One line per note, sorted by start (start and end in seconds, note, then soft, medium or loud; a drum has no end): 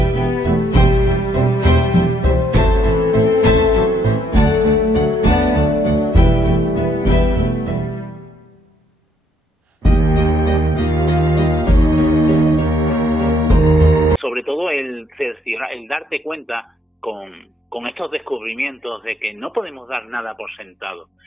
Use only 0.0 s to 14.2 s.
0.00 0.14 G3 medium
0.00 0.74 G4 medium
0.00 0.13 B4 medium
0.00 0.13 E5 medium
0.00 0.13 G5 medium
0.14 0.26 E1 soft
0.14 0.23 E1 soft
0.14 0.25 E2 soft
0.14 0.44 B3 medium
0.14 0.23 B4 medium
0.14 0.22 E5 medium
0.14 0.23 G5 medium
0.44 0.56 E1 soft
0.44 0.53 E1 soft
0.44 0.53 E2 soft
0.44 0.55 G3 medium
0.44 0.75 A3 medium
0.44 0.55 B3 medium
0.44 0.52 B4 medium
0.44 0.52 E5 medium
0.73 0.87 E1 medium
0.73 0.83 E1 medium
0.73 0.83 E2 medium
0.73 2.51 G3 medium
0.73 1.63 G4 loud
0.73 1.02 C5 medium
0.73 1.02 E5 medium
0.73 1.03 G5 medium
0.73 taiko medium
1.04 1.17 E1 soft
1.04 1.13 E1 medium
1.04 1.13 E2 medium
1.04 1.12 C5 soft
1.04 1.12 E5 medium
1.04 1.12 G5 soft
1.33 1.43 E1 medium
1.33 1.47 E1 soft
1.33 1.42 E2 medium
1.33 1.46 G3 medium
1.33 1.45 C4 medium
1.33 1.42 C5 medium
1.33 1.42 E5 medium
1.63 1.77 E1 medium
1.63 1.73 E1 medium
1.63 1.73 E2 medium
1.63 2.24 G4 medium
1.63 1.92 C5 medium
1.63 1.92 E5 medium
1.63 1.92 G5 medium
1.63 taiko low-mid medium
1.93 2.03 E1 soft
1.93 2.07 E1 soft
1.93 2.03 E2 medium
1.93 2.01 C5 medium
1.93 2.01 E5 medium
1.93 2.02 G5 medium
1.93 taiko high medium
2.23 2.37 E1 soft
2.23 2.34 E1 medium
2.23 2.34 E2 soft
2.23 2.34 G3 medium
2.23 2.34 C4 medium
2.23 2.32 C5 medium
2.23 2.54 C5 medium
2.23 2.31 E5 medium
2.23 taiko low medium
2.54 2.67 A1 medium
2.54 2.63 A1 medium
2.54 2.62 A2 medium
2.54 4.30 E3 medium
2.54 2.84 F#3 medium
2.54 4.30 C4 medium
2.54 4.17 A4 loud
2.54 2.82 C5 medium
2.54 2.82 E5 medium
2.54 2.82 A5 medium
2.54 taiko medium
2.83 2.97 A1 soft
2.83 2.93 A1 medium
2.83 2.93 A2 medium
2.83 3.15 E3 medium
2.83 2.91 C5 soft
2.83 2.91 E5 soft
2.83 2.91 A5 soft
3.13 3.22 A1 soft
3.13 3.27 A1 soft
3.13 3.23 A2 medium
3.13 3.44 C4 medium
3.13 3.21 C5 medium
3.13 3.21 E5 medium
3.43 3.56 A1 medium
3.43 3.53 A1 medium
3.43 3.52 A2 medium
3.43 3.75 A3 medium
3.43 3.72 C5 medium
3.43 3.72 E5 medium
3.43 3.72 A5 medium
3.43 taiko medium
3.74 3.86 A1 soft
3.74 3.82 A1 soft
3.74 3.83 A2 medium
3.74 4.04 F#3 medium
3.74 3.82 C5 medium
3.74 3.83 E5 medium
3.74 3.82 A5 medium
4.04 4.16 A1 medium
4.04 4.12 A1 medium
4.04 4.12 A2 medium
4.04 4.34 E3 medium
4.04 4.12 C5 medium
4.04 4.13 E5 medium
4.34 4.46 D2 medium
4.34 4.42 D2 medium
4.34 4.43 D2 medium
4.34 4.64 F#3 medium
4.34 6.12 F#3 medium
4.34 6.12 A3 medium
4.34 5.23 A4 loud
4.34 4.62 D5 medium
4.34 4.63 F#5 medium
4.34 4.62 A5 medium
4.34 taiko medium
4.64 4.76 D2 soft
4.64 4.73 D2 medium
4.64 4.94 A3 medium
4.64 4.73 D5 soft
4.64 4.73 F#5 medium
4.64 4.74 A5 soft
4.94 5.06 D2 soft
4.94 5.02 D2 soft
4.94 5.03 D2 soft
4.94 5.25 F#3 medium
4.94 5.03 D5 medium
4.94 5.03 F#5 medium
5.24 5.36 D2 medium
5.24 5.33 D2 medium
5.24 5.55 B3 medium
5.24 6.15 D4 medium
5.24 5.53 D5 medium
5.24 5.52 F#5 medium
5.24 5.53 A5 medium
5.24 taiko medium
5.54 5.66 D2 soft
5.54 5.63 D2 soft
5.54 5.85 A3 medium
5.54 5.63 D5 medium
5.54 5.62 F#5 soft
5.54 5.63 A5 medium
5.84 5.96 D2 soft
5.84 5.93 D2 soft
5.84 5.93 D2 medium
5.84 6.15 F#3 medium
5.84 5.93 D5 medium
5.84 5.93 F#5 soft
6.14 6.26 E1 medium
6.14 6.24 E1 medium
6.14 7.02 E2 medium
6.14 6.24 E2 medium
6.14 7.94 E3 medium
6.14 6.44 G3 medium
6.14 7.97 G3 medium
6.14 7.04 E4 medium
6.14 6.43 B4 medium
6.14 6.43 E5 medium
6.14 6.43 G5 medium
6.14 taiko medium
6.44 6.56 E1 soft
6.44 6.54 E1 medium
6.44 6.54 E2 soft
6.44 6.75 A3 medium
6.44 6.54 B4 soft
6.44 6.54 E5 soft
6.44 6.53 G5 soft
6.74 6.87 E1 soft
6.74 6.84 E1 soft
6.74 6.84 E2 soft
6.74 7.06 B3 medium
6.74 6.85 B4 soft
6.74 6.84 E5 soft
7.04 7.18 E1 medium
7.04 7.14 E1 medium
7.04 7.14 E2 medium
7.04 7.36 G3 medium
7.04 7.97 B3 medium
7.04 7.35 B4 medium
7.04 7.35 E5 medium
7.04 7.34 G5 soft
7.04 taiko medium
7.36 7.48 E1 soft
7.36 7.45 E1 soft
7.36 7.44 E2 soft
7.36 7.67 A3 medium
7.36 7.44 B4 soft
7.36 7.45 E5 soft
7.36 7.45 G5 soft
7.67 7.79 E1 soft
7.67 7.76 E1 soft
7.67 7.75 E2 soft
7.67 7.98 G3 medium
7.67 7.76 B4 soft
7.67 7.75 E5 soft
9.84 10.66 D#2 medium
9.84 14.16 A#3 soft
9.84 9.93 A#3 soft
9.84 14.16 D#4 soft
9.84 13.45 G4 soft
9.84 9.93 G4 soft
9.84 10.73 G4 medium
9.84 11.63 D#5 soft
9.84 9.93 D#5 medium
9.84 10.73 G5 medium
9.84 taiko medium
10.16 10.25 A#3 soft
10.16 10.25 G4 soft
10.16 10.24 D#5 soft
10.46 10.57 D#3 soft
10.46 10.56 G3 soft
10.46 10.55 A#3 soft
10.46 10.55 G4 soft
10.46 10.54 D#5 soft
10.77 11.57 D#2 medium
10.77 10.85 A#3 soft
10.77 11.68 F4 medium
10.77 10.86 G4 soft
10.77 10.85 D#5 soft
10.77 11.66 F5 medium
11.07 11.15 A#3 soft
11.07 11.16 G4 soft
11.07 11.15 D#5 soft
11.36 11.47 D#3 soft
11.36 11.47 G3 soft
11.36 11.46 A#3 soft
11.36 11.46 G4 soft
11.36 11.45 D#5 soft
11.66 12.47 D#2 medium
11.66 12.48 D#2 medium
11.66 11.74 A#3 medium
11.66 12.56 D#4 medium
11.66 11.75 G4 soft
11.66 13.49 C#5 medium
11.66 11.74 C#5 medium
11.66 12.58 D#5 medium
11.66 taiko medium
11.97 12.06 A#3 soft
11.97 12.06 G4 soft
11.97 12.05 C#5 soft
12.28 12.38 C#3 soft
12.28 12.38 G3 soft
12.28 12.36 A#3 soft
12.28 12.36 G4 soft
12.28 12.36 C#5 soft
12.58 13.39 D#2 medium
12.58 13.50 A#3 medium
12.58 12.67 A#3 medium
12.58 12.67 G4 soft
12.58 13.48 A#4 medium
12.58 12.66 C#5 soft
12.87 12.97 A#3 soft
12.87 12.97 G4 soft
12.87 12.95 C#5 soft
13.19 13.30 C#3 medium
13.19 13.30 G3 medium
13.19 13.28 A#3 soft
13.19 13.28 G4 soft
13.19 13.27 C#5 soft
13.49 14.16 D#2 medium
13.49 13.58 G#3 medium
13.49 13.58 G#4 medium
13.49 14.16 G#4 medium
13.49 14.16 A#4 loud
13.49 13.57 C5 medium
13.49 14.16 C5 medium
13.49 14.16 A#5 medium
13.49 taiko medium
13.80 13.88 G#3 soft
13.80 13.88 G#4 medium
13.80 13.88 C5 soft
13.80 taiko low-mid soft
14.10 14.16 C3 medium
14.10 14.16 G#3 medium
14.10 14.16 G#4 soft
14.10 14.16 C5 medium
14.10 taiko low-mid medium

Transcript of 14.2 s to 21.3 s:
sobre todo el el darte cuenta con, con estos descubrimientos de que no podemos dar nada por sentado.